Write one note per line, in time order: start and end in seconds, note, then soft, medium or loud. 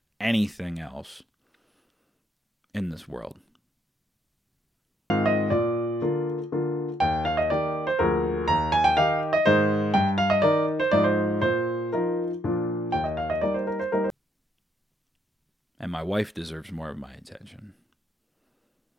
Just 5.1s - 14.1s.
5.10 5.50 G#2 medium
5.10 5.47 D#3 soft
5.10 5.47 C4 soft
5.10 5.48 F4 soft
5.10 5.26 F5 medium
5.26 5.51 D#5 medium
5.50 6.00 A#2 medium
5.50 6.25 D5 medium
6.02 6.37 D3 soft
6.02 6.38 A#3 soft
6.02 6.38 F4 soft
6.52 6.88 D3 soft
6.52 6.88 A#3 soft
6.52 6.88 F4 soft
7.00 7.49 D#2 medium
7.00 7.23 G5 medium
7.25 7.38 F5 medium
7.37 7.50 D#5 medium
7.50 7.86 D#3 soft
7.50 7.86 A#3 soft
7.50 7.86 G4 soft
7.50 7.83 D5 medium
7.87 7.99 C5 medium
7.99 8.47 D2 medium
7.99 8.44 F3 soft
7.99 8.45 A#3 soft
7.99 8.45 G#4 soft
7.99 8.44 A#4 medium
8.48 8.95 D#2 medium
8.48 8.72 A#5 medium
8.72 8.84 G#5 medium
8.84 8.96 G5 medium
8.97 9.32 D#3 soft
8.97 9.32 D#4 soft
8.97 9.33 G4 medium
8.97 9.18 F5 medium
9.33 9.45 D#5 medium
9.46 9.93 G#2 medium
9.46 9.90 D#3 soft
9.46 9.90 D#4 medium
9.46 9.91 G#4 soft
9.46 9.90 C5 medium
9.94 10.41 G2 medium
9.94 10.08 G5 medium
10.18 10.30 F5 medium
10.30 10.42 D#5 medium
10.42 10.78 D#3 soft
10.42 10.78 D#4 soft
10.42 10.79 A#4 medium
10.42 10.64 D5 medium
10.80 10.92 C5 medium
10.91 11.41 G#2 medium
10.91 11.38 F3 soft
10.91 11.39 D#4 soft
10.91 11.39 F4 soft
10.91 11.04 D5 medium
11.04 11.40 C5 medium
11.41 11.91 A#2 medium
11.41 11.88 C5 medium
11.93 12.29 F3 soft
11.93 12.30 D#4 soft
11.93 12.30 F4 soft
11.93 12.23 A#4 medium
12.44 12.92 A#2 medium
12.44 12.90 F3 soft
12.44 12.90 D4 soft
12.44 12.90 F4 soft
12.92 13.41 D#2 soft
12.92 13.05 G5 medium
13.04 13.17 D#5 soft
13.17 13.30 F5 medium
13.30 13.42 D#5 medium
13.41 13.78 G3 soft
13.41 13.78 A#3 soft
13.41 13.78 D#4 soft
13.41 13.54 D5 medium
13.54 13.67 C5 soft
13.67 13.79 A#4 soft
13.79 13.92 C5 medium
13.92 14.10 G3 soft
13.92 14.10 A#3 soft
13.92 14.10 D#4 soft
13.92 14.04 A#4 medium
14.04 14.10 C5 soft